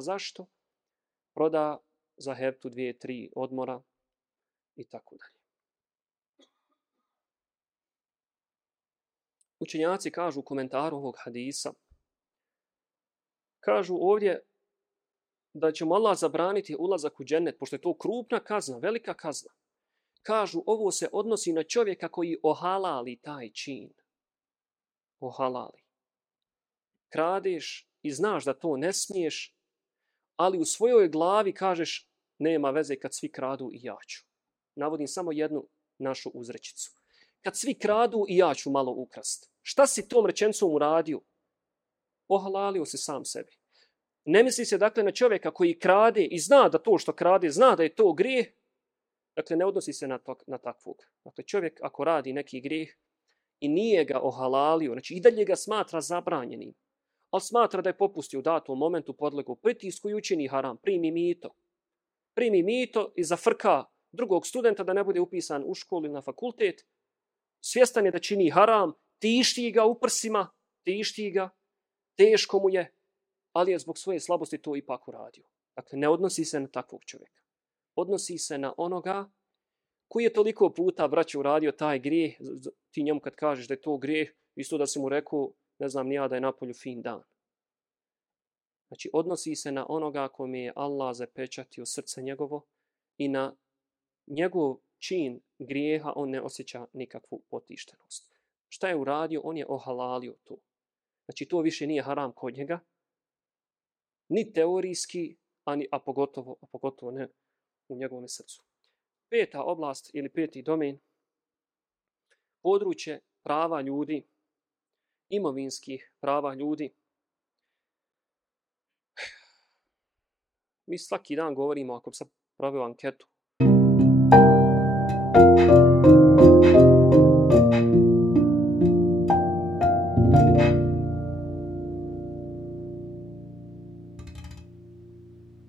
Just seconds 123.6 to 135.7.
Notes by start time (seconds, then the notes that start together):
Already playing: C3 E4 A#4
123.65 G3
123.99 C3
124.32 G3 A#4 G5
125.34 F2 A#4 F5
125.68 C3 F4 D5
126.04 D#3 D#4 C5
126.38 F2 D#4 C5
126.74 C3 G4 D#5
127.12 D#3 D#4 C5
127.50 A#2 F4 D5
127.93 F3
128.35 D4
128.81 F3
129.30 G5
129.81 F5
130.16 A#1
130.24 F2
130.31 D3 F5
130.39 A#3
130.47 F4
130.55 D5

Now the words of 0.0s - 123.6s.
Zašto? Proda za heptu dvije, tri odmora i tako dalje. Učenjaci kažu u komentaru ovog hadisa, kažu ovdje da će mu Allah zabraniti ulazak u džennet, pošto je to krupna kazna, velika kazna. Kažu, ovo se odnosi na čovjeka koji ohalali taj čin. Ohalali. Kradeš i znaš da to ne smiješ, ali u svojoj glavi kažeš, nema veze kad svi kradu i ja ću. Navodim samo jednu našu uzrečicu. Kad svi kradu i ja ću malo ukrast. Šta si tom rečencom uradio? Ohalalio si sam sebi. Ne misli se dakle na čovjeka koji krade i zna da to što krade, zna da je to grijeh. Dakle, ne odnosi se na, to, na takvog. Dakle, čovjek ako radi neki grijeh i nije ga ohalalio, znači i dalje ga smatra zabranjenim, ali smatra da je popustio u datom momentu podlegu pritisku i učini haram, primi mito. Primi mito i zafrka drugog studenta da ne bude upisan u školu ili na fakultet, svjestan je da čini haram, tišti ga u prsima, tišti ga, teško mu je, ali je zbog svoje slabosti to ipak uradio. Dakle, ne odnosi se na takvog čovjeka. Odnosi se na onoga koji je toliko puta, braće, uradio taj grijeh, ti njemu kad kažeš da je to grijeh, isto da si mu rekao, ne znam nija da je napolju fin dan. Znači, odnosi se na onoga kome je Allah zapečatio srce njegovo i na njegov čin grijeha on ne osjeća nikakvu potištenost. Šta je uradio? On je ohalalio to. Znači, to više nije haram kod njega, ni teorijski, ani, a, pogotovo, a pogotovo ne u njegovom srcu. Peta oblast ili peti domen, područje prava ljudi, imovinskih prava ljudi. Mi svaki dan govorimo, ako sam pravio anketu,